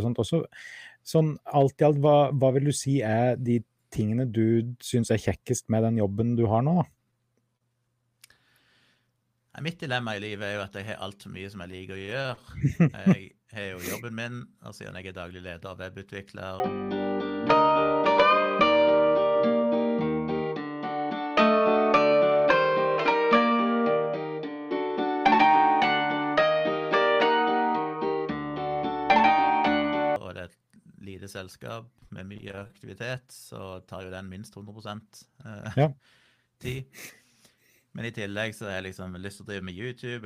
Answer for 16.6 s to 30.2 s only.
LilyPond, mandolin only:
\new Staff \with { instrumentName = "Mandolin" } { \time 7/8 \tempo 4 = 108 r4. bes'4 bes'16 c''8. | bes'2~ bes'8 r4 | r4. a4 a4 | g8.~ g32 a32 g8 bes4. r8 |
r4. d'32 fis'32 ees'8. d'4 | bes4 bes8 ees'4. r8 | r4. d'32 fis'32 ees'8. d'4 | }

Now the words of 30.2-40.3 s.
og det er et lite selskap med mye aktivitet, så tar jo den minst 100 eh, ja. tid. Men i tillegg så har jeg liksom lyst til å drive med YouTube,